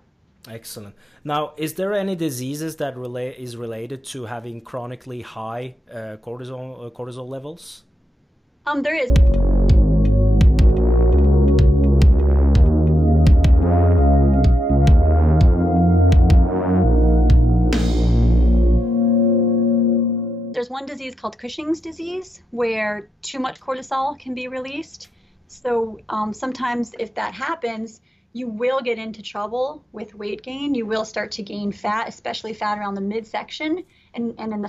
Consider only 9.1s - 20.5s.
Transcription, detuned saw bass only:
9.16 9.68 F#1 medium
9.70 10.75 G#1 medium
10.77 11.11 A#1 medium
11.13 12.00 C#2 medium
12.02 12.54 C#2 medium
12.55 13.61 D#2 medium
13.62 13.97 F2 loud
13.98 14.35 C#2 medium
14.35 14.50 C2 medium
14.69 14.86 C#2 loud
14.87 15.40 D#2 medium
15.41 16.47 F2 medium
16.48 16.82 F#2 medium
16.83 17.72 A#1 medium
17.73 18.76 A#1 medium

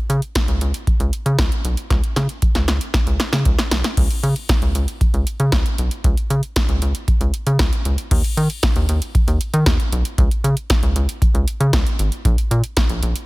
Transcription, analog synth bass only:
0.10 0.21 C#3 loud
0.48 0.59 C#2 loud
0.61 0.72 C#2 loud
1.00 1.11 C#2 loud
1.26 1.37 C#3 loud
1.39 1.50 C#2 loud
1.65 1.76 B1 medium
1.90 2.02 C#2 loud
2.16 2.28 C#3 loud
2.55 2.66 C#2 loud
2.68 2.79 C#2 loud
3.07 3.18 C#2 loud
3.33 3.44 C#3 loud
3.46 3.57 C#2 loud
3.72 3.83 B1 medium
3.97 4.09 C#2 loud
4.23 4.34 C#3 loud
4.62 4.73 C#2 loud
4.75 4.86 C#2 loud
5.14 5.25 C#2 loud
5.40 5.51 C#3 loud
5.53 5.64 C#2 loud
5.79 5.90 B1 medium
6.04 6.16 C#2 loud
6.30 6.41 C#3 loud
6.69 6.80 C#2 loud
6.82 6.93 C#2 loud
7.21 7.32 C#2 loud
7.47 7.58 C#3 loud
7.60 7.71 C#2 loud
7.85 7.97 C#2 medium
8.11 8.22 D#2 loud
8.37 8.48 D#3 loud
8.76 8.87 D#2 loud
8.89 9.00 D#2 loud
9.28 9.39 D#2 loud
9.54 9.65 D#3 loud
9.66 9.78 D#2 loud
9.92 10.03 B1 loud
10.18 10.29 C#2 loud
10.44 10.55 C#3 loud
10.83 10.94 C#2 loud
10.96 11.07 C#2 loud
11.34 11.46 C#2 loud
11.60 11.72 C#3 loud
11.73 11.85 C#2 loud
11.99 12.10 G#1 loud
12.25 12.36 A#1 loud
12.51 12.62 A#2 loud
12.90 13.01 A#1 loud
13.03 13.14 A#1 loud

